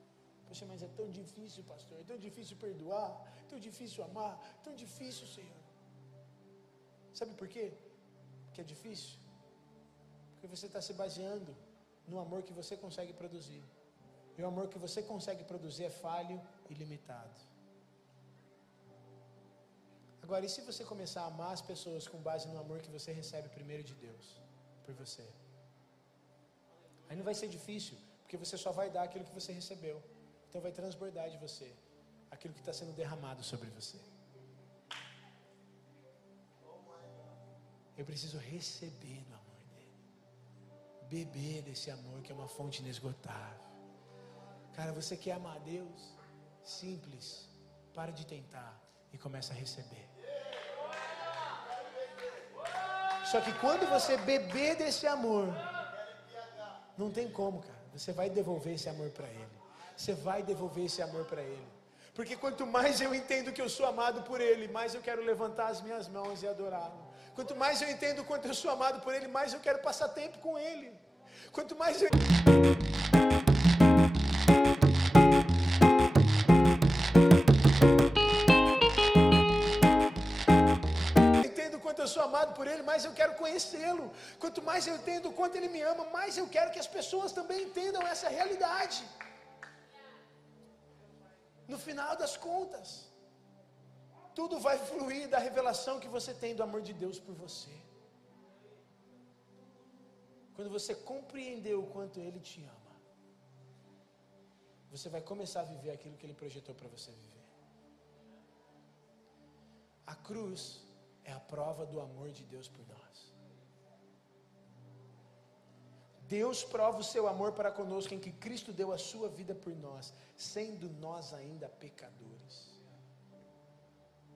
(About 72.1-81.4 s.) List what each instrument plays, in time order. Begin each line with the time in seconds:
72.13 analog synth bass C#2, high conga, low conga, long guiro
72.30 high conga
72.46 analog synth bass F2, nylon-string guitar C#4 F4 A#4, high conga, low conga, short guiro
72.64 short guiro
72.80 analog synth bass G#1, long guiro
72.97 high conga
73.13 nylon-string guitar C4 D#4 G#4, high conga, short guiro
73.30 analog synth bass D#2, short guiro
73.47 analog synth bass C2, high conga, low conga, long guiro
73.64 high conga
73.80 analog synth bass D#2, nylon-string guitar C4 D#4 G#4, high conga, short guiro
73.97 high conga, short guiro
74.15 analog synth bass C#2, long guiro
74.32 high conga
74.48 nylon-string guitar C#4 F4 G#4, high conga, short guiro
74.65 analog synth bass G#1, short guiro
74.82 analog synth bass F2, high conga, low conga, long guiro
75.15 analog synth bass G#1, nylon-string guitar C#4 F4 G#4, high conga, low conga, short guiro
75.32 short guiro
75.49 analog synth bass F2, long guiro
75.66 high conga
75.81 nylon-string guitar C4 F4 G#4, high conga, short guiro
75.99 analog synth bass C2, short guiro
76.15 analog synth bass G#2, high conga, low conga, long guiro
76.48 analog synth bass C2, nylon-string guitar C4 F4 G#4, high conga, short guiro
76.65 high conga, short guiro
76.82 analog synth bass A#1, low conga, long guiro
76.99 high conga
77.15 nylon-string guitar C#4 F4 A#4, high conga, short guiro
77.31 analog synth bass F2, high conga, short guiro
77.48 analog synth bass C#2, low conga, long guiro
77.64 analog synth bass C2, low conga
77.81 analog synth bass A#1, nylon-string guitar C#4 F4 A#4, low conga, short guiro
77.99 analog synth bass G#1, low conga, short guiro
78.15 analog synth bass G#1, clean electric guitar G#4, long guiro
78.32 high conga
78.48 nylon-string guitar C4 D#4 G#4, clean electric guitar C5, high conga, short guiro
78.66 short guiro
78.81 analog synth bass G#1, clean electric guitar A#4, high conga, long guiro
78.98 clean electric guitar G#4
79.15 analog synth bass D#2, nylon-string guitar C4 D#4 G#4, high conga, short guiro
79.32 clean electric guitar G#4, high conga, short guiro
79.49 analog synth bass G#1, long guiro
79.66 high conga
79.82 nylon-string guitar C4 D#4 G#4, high conga, short guiro
80.00 short guiro
80.16 analog synth bass G#1, high conga, long guiro
80.48 analog synth bass D#2, nylon-string guitar C4 D#4 G#4, high conga, short guiro
80.67 short guiro
80.83 analog synth bass D#2, long guiro
81.00 high conga
81.15 nylon-string guitar A#3 D#4 G4, high conga, short guiro
81.34 short guiro